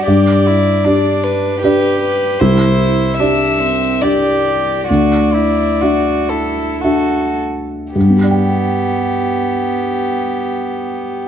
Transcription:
0.03 G4 D5
0.08 G2
0.47 E4
0.85 D4 G4 D5
1.23 B4
1.62 D4 G4 B4 D5
2.02 B4
2.39 C2 E4 C5
3.18 D4 G4 D5 E5
3.61 C4
4.02 D4 G4 D5
4.88 D2 F#4 D5
5.34 E4
5.81 D4 F#4 E5
6.29 E4 A4
6.81 D4 F#4 A4 E5
7.94 G2 B3 G4
8.02 G3
8.09 B3
8.17 G4
8.23 D5
8.30 G5

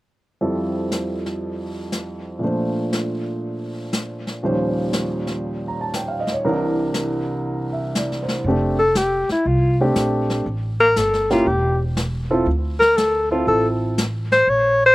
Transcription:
0.41 F2 F3 G3 E4 A4, brush sweep
0.91 snare, hi-hat pedal
1.26 snare
1.42 brush sweep
1.92 snare, hi-hat pedal
2.39 A#2 F3 A3, brush sweep
2.43 D4 C5
2.92 snare, hi-hat pedal
3.42 brush sweep
3.93 snare, hi-hat pedal
4.27 snare
4.43 D#2 A#2 F3 G3 C#4 C5, brush sweep
4.93 snare, hi-hat pedal
5.27 snare
5.44 brush sweep
5.68 A#5
5.81 A5
5.93 G5, snare, hi-hat pedal
6.08 F5
6.20 D#5
6.27 snare
6.32 C#5
6.44 C2 C3 E3 D4 A#4, brush sweep
6.94 snare, hi-hat pedal
7.45 brush sweep
7.72 E5
7.95 D5, snare, hi-hat pedal
8.12 snare
8.23 C5
8.28 snare
8.44 F1 A3 C4 D4, brush sweep
8.48 G4
8.79 A4
8.95 G4, snare, hi-hat pedal
9.29 E4, muted upright bass stroke, snare
9.45 C2 F4, brush sweep
9.81 A3 C4 D4 G4
9.95 A#1, snare, hi-hat pedal
10.30 snare
10.46 A1, brush sweep
10.80 A#4
10.96 G1 A4, snare, hi-hat pedal
11.14 snare
11.30 A#3 C#4 E4 F4 G4, snare
11.46 E1 G4, brush sweep
11.97 snare, hi-hat pedal
12.31 C4 E4 F4 A4
12.46 D2, brush sweep
12.80 A#4, snare
12.97 A4, snare, hi-hat pedal
13.31 C4 E4 F4 A4
13.47 A1 A4, brush sweep
13.98 snare, hi-hat pedal
14.32 C5, snare
14.47 A#1 C#5, brush sweep
14.86 C5

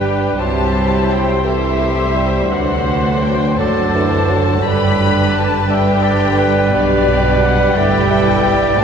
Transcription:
Already playing: G1 G2 G3 D4 G4 B4 G5
0.39 C2 F#3 G3 E4 G4 C5 A5
1.10 G5
1.44 E3 G3 E4 G4 A4 C5 E5
1.79 A3 G4
2.15 G3 C5
2.50 D2 D3 F#3 D4 F#4 B4 C5 F#5
3.21 G5
3.57 F#1 F#2 D3 F#3 D4 F#4 A4 C5 D5 A5
3.95 E3
4.30 F#3
4.63 G1 G2 D3 G3 D4 G4 B4 B5
5.34 A5
5.69 D3 G3 D4 G4 B4 E5 G5
6.03 D5
6.38 B4
6.73 B1 B2 G3 D4 G4 B4 D5
7.41 F#5
7.76 G1 G2 A3 E4 G4 B4 D5 G5
8.10 G3 A4
8.44 G3 G4
8.79 A3 D4

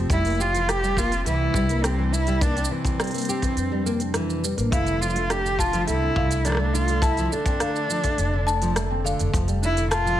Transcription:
Already playing: G4 A4
0.10 F1 C3 G3 E4, kick, open hi-hat, shaker
0.25 A#3, open hi-hat, shaker
0.27 open hi-hat
0.30 open hi-hat
0.32 open hi-hat
0.36 G3 G4, open hi-hat
0.40 F4, shaker
0.54 E3, open hi-hat, shaker
0.69 G4, cross-stick, open hi-hat, shaker
0.80 G3 D4
0.84 shaker
0.97 A#3 F4, kick, shaker
1.12 C4, open hi-hat, shaker
1.25 C2 E3 E4, open hi-hat, shaker
1.54 C2 G3, kick, shaker
1.69 A#3, open hi-hat, shaker
1.84 C4 G4, cross-stick, open hi-hat, shaker
1.98 E3
2.13 E4, shaker
2.27 G3, open hi-hat, shaker
2.41 A#3 D4, kick, open hi-hat, shaker
2.56 C4, open hi-hat, shaker
2.65 shaker
2.71 E3 C4
2.85 kick, open hi-hat, shaker
3.00 G3, cross-stick, open hi-hat, shaker
3.04 open hi-hat
3.07 open hi-hat
3.11 A#3, open hi-hat
3.14 open hi-hat, shaker
3.18 open hi-hat, shaker
3.20 open hi-hat, shaker
3.22 open hi-hat, shaker
3.25 shaker
3.27 G4, shaker
3.29 shaker
3.42 E3, kick, open hi-hat, shaker
3.56 F2, open hi-hat, shaker
3.72 G3
3.86 A#3, shaker
4.00 C4, open hi-hat, shaker
4.14 E3, cross-stick, open hi-hat, shaker
4.30 shaker
4.44 G3, shaker
4.58 A1 A#3, open hi-hat, shaker
4.72 F1 D3 E4 F5, kick, open hi-hat, shaker
4.86 open hi-hat, shaker
5.01 F3 F4, shaker
5.10 A3, shaker
5.16 A3, open hi-hat
5.30 D4 G4, cross-stick, open hi-hat, shaker
5.44 D3, shaker
5.59 F4 A4 A5, kick, shaker
5.73 F3, open hi-hat, shaker
5.87 C2 A3 E4, open hi-hat, shaker
6.02 C4
6.16 C2 D3 F5, kick
6.31 open hi-hat, shaker
6.45 F3 D4, cross-stick, open hi-hat, shaker
6.47 cross-stick
6.50 cross-stick
6.52 cross-stick
6.55 cross-stick
6.57 A3, cross-stick
6.74 D4 F4, shaker
6.88 D3, open hi-hat, shaker
7.02 E4 A5, kick, open hi-hat, shaker
7.17 F3, open hi-hat, shaker
7.32 A3 D4, shaker
7.46 C4, kick, open hi-hat, shaker
7.60 D3 F5, cross-stick, open hi-hat, shaker
7.76 shaker
7.90 F3, shaker
8.04 A3, kick, open hi-hat, shaker
8.18 F1 D4, open hi-hat, shaker
8.33 D3
8.47 A5, shaker
8.62 F3, open hi-hat, shaker
8.76 A3, cross-stick, open hi-hat, shaker
8.91 C4
9.04 D3 F5, shaker
9.19 F1, open hi-hat, shaker
9.34 F1 A#2 F3, kick, open hi-hat, shaker
9.48 G3 C4, open hi-hat, shaker
9.55 D4
9.62 F3 D4 E4, shaker
9.77 D3, open hi-hat, shaker
9.91 F4 A5, cross-stick, open hi-hat, shaker
10.06 F3, shaker

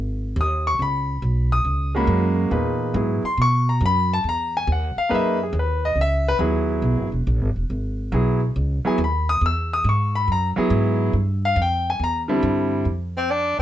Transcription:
Already playing: G#1
0.36 D#2
0.41 D#6
0.67 C#6
0.79 C#2 B5
1.22 B1
1.52 D#6
1.65 C#2
1.95 G#3 A#3 C#4 F#4 B5
2.07 F#2
2.51 E2 A#2 D#4 G#4 B4
2.94 G#2 F#3 B3 E4 G#4
3.23 C6, muted upright bass stroke
3.37 B2
3.42 C#6
3.69 A#5
3.81 F#2
3.86 B5
4.14 A5
4.24 E2
4.29 A#5
4.57 G#5
4.67 D#2
4.72 F#5
4.96 F5, muted upright bass stroke
5.09 F#2 A#3 D#4 G#4 B4
5.15 E5
5.43 G#4
5.53 D#2
5.59 B4
5.85 D#5
5.95 C#2
6.01 E5
6.28 B4
6.39 D#2 F#3 B3 E4 G#4
6.82 B1
6.97 G#1
7.12 E1
7.27 A#1
7.41 G#1
7.56 E1
7.70 G#1
8.12 B1 F#3 B3 E4 G#4
8.56 C#2
8.85 F#3 B3 E4 G#4 G#5, muted upright bass stroke
8.98 D#2
9.04 B5
9.29 D#6
9.41 E2
9.46 E6
9.73 D#6
9.84 G#2
9.89 C#6
10.15 B5
10.28 F#2
10.32 A#5
10.56 F#3 B3 E4 G#4, muted upright bass stroke
10.70 G#2
11.13 G2
11.45 F5
11.56 F2
11.62 G5
11.90 G#5
11.99 E2
12.04 A#5
12.28 D3 G3 C4 E4
12.43 G2
12.85 F2
13.17 C4
13.31 D4
13.58 D#2

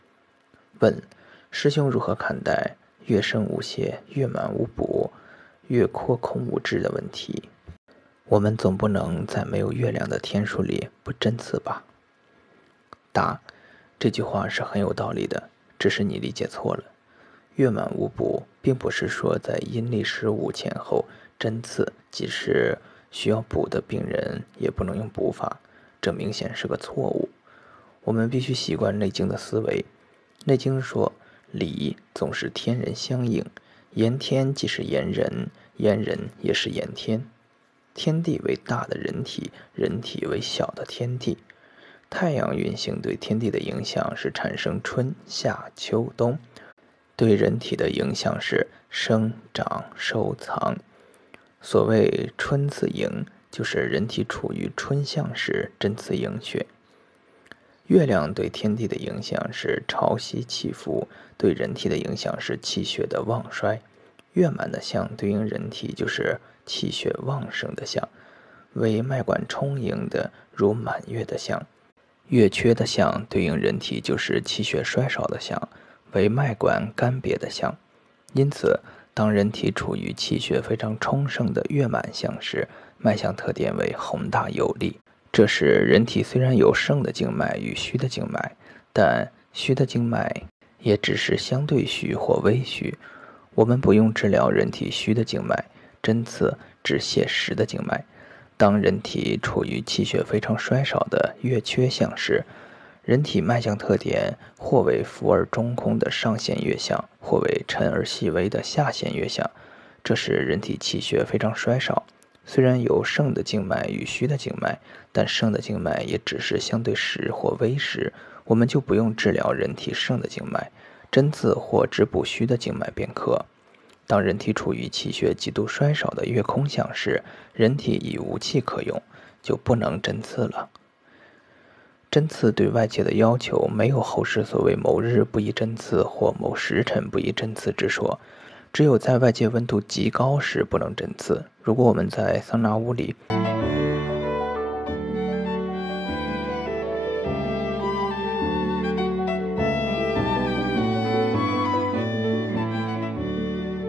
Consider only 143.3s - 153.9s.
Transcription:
Already playing: A2 A3 E4
143.30 F#3 E4
143.44 E3 C#5 E5
143.59 D2 D3 F#4 D5
143.78 A3
143.93 F#4
144.09 D5
144.23 A4 B4
144.40 F#5
144.55 A4 D6
144.73 F#5
144.86 D2 F#3 A4 D5
145.08 A3
145.15 F#5
145.28 D5
145.32 G5
145.45 F#4 A4 A5
145.68 F#5
145.75 G5
145.89 D5
146.07 D2 E3 B4
146.27 G3
146.48 B4 F#5
146.65 G4 A4 E5
146.82 C#5
146.87 E5
146.95 D5
147.06 B4
147.24 C#2 G3 G4 E5
147.45 A3
147.64 A4
147.81 G4 B5
148.03 G5
148.10 A5
148.22 A4
148.41 D2 F#3 F#4
148.61 A3
148.80 A4 G5
148.97 F#4 F#5
149.19 F#5
149.27 E5
149.38 A4
149.57 C#2 A3 A4 E5
149.77 A3
149.87 G3 G4
149.97 E4 A4
150.15 B1 G3 A5
150.36 B3
150.47 G5
150.56 D4 G4
150.75 A2 A3 F#4 F#5
150.95 C#4
151.04 B3 A4
151.13 F#4 A4
151.33 G2 E4 C#6
151.53 B3
151.65 B5
151.72 E4 B4
151.93 A2 B3 F#4 D5
152.14 A3
152.23 A3 A4
152.33 D4 F#4
152.54 A2 E3 E4 A5
152.71 A3 G5
152.88 F#5
152.95 C#4 E4
153.02 E5
153.16 D2 F#3 F#4 D5
153.37 A3
153.59 F#4
153.79 A4

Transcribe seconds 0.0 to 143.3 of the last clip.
问：师兄如何看待“月生无泄，月满无补，月阔空无滞”的问题？我们总不能在没有月亮的天数里不针刺吧？答：这句话是很有道理的，只是你理解错了。月满无补，并不是说在阴历十五前后针刺，即使需要补的病人也不能用补法，这明显是个错误。我们必须习惯《内经》的思维，《内经》说理总是天人相应，言天即是言人，言人也是言天。天地为大的人体，人体为小的天地。太阳运行对天地的影响是产生春夏秋冬，对人体的影响是生长收藏。所谓春次盈，就是人体处于春相时，针刺盈血。月亮对天地的影响是潮汐起伏，对人体的影响是气血的旺衰。月满的象对应人体就是气血旺盛的象，为脉管充盈的如满月的象；月缺的象对应人体就是气血衰少的象，为脉管干瘪的象。因此，当人体处于气血非常充盛的月满象时，脉象特点为宏大有力。这时，人体虽然有盛的经脉与虚的经脉，但虚的经脉也只是相对虚或微虚。我们不用治疗人体虚的经脉，针刺止泻实的经脉。当人体处于气血非常衰少的月缺象时，人体脉象特点或为浮而中空的上弦月象，或为沉而细微的下弦月象。这时，人体气血非常衰少。虽然有盛的静脉与虚的静脉，但盛的静脉也只是相对实或微实，我们就不用治疗人体盛的静脉，针刺或只补虚的静脉便可。当人体处于气血极度衰少的月空相时，人体已无气可用，就不能针刺了。针刺对外界的要求没有后世所谓某日不宜针刺或某时辰不宜针刺之说。只有在外界温度极高时不能针刺。如果我们在桑拿屋里，